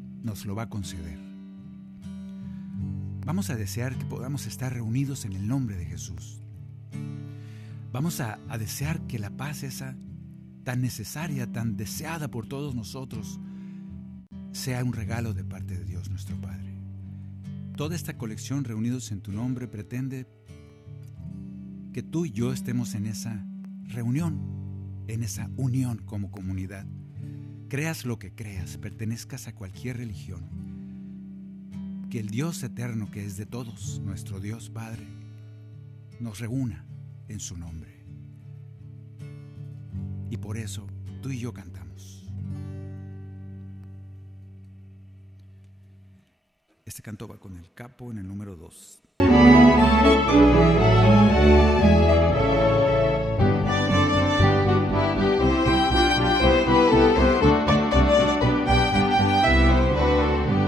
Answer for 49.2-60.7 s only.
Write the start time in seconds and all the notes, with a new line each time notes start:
49.28 D2 B3 G#4 D5 B5
49.53 E4 G#4 E5
49.78 C#2 A3 A4 C#5 A5
50.04 C#4 E4 A4 E5 C#6
50.28 B1 D4 G#4 B4 D6
50.53 E3 D4 G#4 D5 E5
50.78 A1 F#3 A4 E5 F#5
51.04 G#3 E4 C#5 G#5
51.29 D2 A3 F#4 D5 F#5 A5
51.56 D5
51.81 E2 G#3 E4 G#4 D5 E5 G#5
52.08 E3 D5 E5
52.33 A1 C#3 E4 A4 C#5 E5
52.61 C#5
52.86 A1 E5
53.14 C#5
53.38 G1 G2 B3 D4 G4
53.64 G1 G2 B3 D4 G4 D5
53.89 F#1 F#2 C4 D4 A4 D5
54.08 D5
54.14 F#1 F#2 C4 D4 A4
54.25 D5
54.39 G1 G2 B3 D4 G4
54.65 G1 G2 B3 D4 F#4 G4
54.90 G1 G2 B3 D4 E4 G4
55.15 G1 G2 B3 D4 G4
55.40 C2 C3 C4 E4 G4 C5
55.66 C2 C3 C4 E4 G4 G5
55.91 B1 B2 D4 F4 G4 G5
56.09 G5
56.16 B1 B2 D4 F4 G4
56.26 G5
56.41 C2 C3 B3 E4 G4 C5
56.66 C2 C3 B3 E4 G4 B4
56.91 C2 C3 B3 E4 G4 A4
57.16 C2 C3 B3 E4 G4 C5
57.41 D2 D3 A3 D4 F#4 A4
57.66 D2 D3 A3 D4 F#4 D5
57.92 C2 C3 A3 D4 F#4 D5
58.09 D5
58.17 C2 C3 A3 D4 F#4
58.27 D5
58.42 B1 B2 B3 D4 G4 B4
58.67 B1 B2 B3 D4 G4 G5
58.92 G1 G2 B3 D4 G4 G5
59.11 G5
59.18 G1 G2 B3 D4 G4
59.27 G5
59.43 C2 C3 B3 E4 G4 E5
59.70 C5
59.95 D2 D3 C4 D4 F#4 B4
60.21 A4
60.47 G1 G2 B3 D4 G4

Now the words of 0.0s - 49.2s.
nos lo va a conceder. Vamos a desear que podamos estar reunidos en el nombre de Jesús. Vamos a, desear que la paz esa tan necesaria, tan deseada por todos nosotros, sea un regalo de parte de Dios nuestro Padre. Toda esta colección reunidos en tu nombre pretende que tú y yo estemos en esa reunión, en esa unión como comunidad. Creas lo que creas, pertenezcas a cualquier religión. Que el Dios eterno que es de todos, nuestro Dios Padre, nos reúna en su nombre. Y por eso tú y yo cantamos. Este canto va con el capo en el número 2.